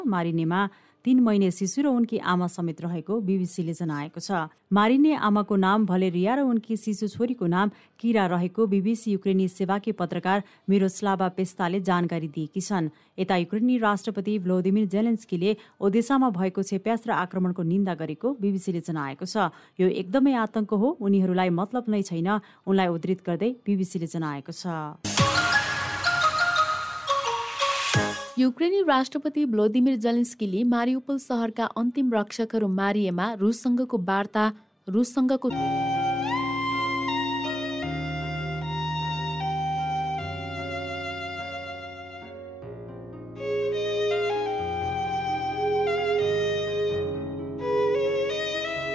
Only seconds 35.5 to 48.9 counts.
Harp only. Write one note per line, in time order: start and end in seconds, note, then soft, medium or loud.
35.50 35.94 C#4 soft
35.50 35.94 F4 soft
35.50 35.95 A#4 soft
35.50 35.95 F5 soft
35.56 37.85 A#1 soft
35.95 36.70 C#4 soft
35.95 36.70 F4 soft
35.95 36.71 A#4 soft
35.95 36.71 F5 soft
36.71 37.43 C#4 soft
36.71 37.44 F4 soft
36.71 37.43 A#4 soft
36.71 37.44 F5 soft
37.44 37.85 C#4 soft
37.44 41.35 F4 soft
37.44 38.21 A#4 soft
37.44 38.21 F5 soft
37.82 40.22 D#2 soft
38.21 39.00 C4 soft
38.21 39.01 G4 soft
38.21 39.02 A#4 soft
38.21 39.01 F5 soft
39.01 39.76 C4 soft
39.01 39.76 G4 soft
39.01 39.77 A#4 soft
39.01 39.77 F5 soft
39.77 40.21 C4 soft
39.77 40.21 G4 soft
39.77 40.56 A#4 soft
39.77 43.69 F5 soft
40.18 42.66 F#2 soft
40.56 41.37 A#3 soft
40.56 41.38 F#4 soft
40.56 41.39 A#4 soft
40.56 41.38 C#5 soft
41.38 42.20 A#3 soft
41.38 42.21 F#4 soft
41.38 42.21 A#4 soft
41.38 42.21 C#5 soft
42.21 44.84 A#3 soft
42.21 42.66 F#4 soft
42.21 44.84 A#4 soft
42.21 44.84 C#5 soft
42.62 44.84 A#1 soft
42.88 45.04 C4 soft
43.13 44.34 D#4 soft
43.36 43.84 G#4 soft
43.62 44.09 C5 soft
43.85 45.50 G#4 soft
44.10 45.74 C5 soft
44.35 45.27 D#4 soft
44.58 44.84 F2 soft
44.81 46.24 F1 soft
45.05 46.95 C4 soft
45.28 46.94 D#4 soft
45.51 45.96 G#4 soft
45.75 46.66 C5 soft
45.97 46.65 G#4 soft
46.20 46.94 G#1 soft
46.44 46.94 A#3 soft
46.66 47.59 G#4 soft
46.66 46.94 C5 soft
46.89 48.94 F#1 soft
47.14 48.94 A3 soft
47.39 48.53 E4 soft
47.61 48.94 G#4 soft
47.83 48.28 B4 soft
48.05 48.94 A4 soft
48.29 48.94 B4 soft
48.54 48.94 E4 soft
48.75 48.94 C#2 soft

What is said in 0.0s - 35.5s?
मारिनेमा तीन महिने शिशु र उनकी आमा समेत रहेको बीबीसीले जनाएको छ। मारिने आमाको नाम भलेरिया र उनकी शिशु छोरीको नाम किरा रहेको बीबीसी युक्रेनी सेवाकी पत्रकार मिरोस्लावा पेस्ताले जानकारी दिएकी छन्। यता युक्रेनी राष्ट्रपति भ्लोदिमिर जेलेन्स्कीले ओदेसामा भएको छेप्यास र आक्रमणको निन्दा गरेको बीबीसीले जनाएको छ। यो एकदमै आतंक हो उनीहरूलाई मतलब नै छैन उनलाई उद्धित गर्दै बीबीसीले जनाएको छ। युक्रेनी राष्ट्रपति भ्लोदिमिर जलिन्स्कीले मारियोपोल सहरका अन्तिम रक्षकहरू मारिएमा रुससँगको वार्ता रुससँगको